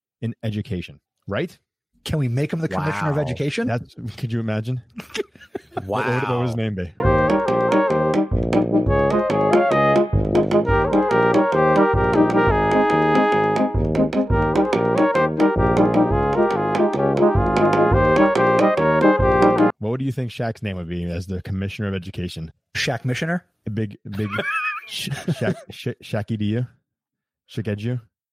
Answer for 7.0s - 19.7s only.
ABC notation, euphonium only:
X:1
M:9/8
L:1/8
Q:3/8=99
K:Ebmix
V:1 name="Euphonium"
z E z E z E z E E | z F z F z F z F F | z E z E z E z E E | z C z C z C z C C |
z E z E z E z E E | z F z F z F z F F | z E z E z E z E E |]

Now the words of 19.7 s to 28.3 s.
What do you think Shaq's name would be as the commissioner of education? Shaq missioner? A big, big sh- Shaq, sh- Shaq EDU? Shaq Edu?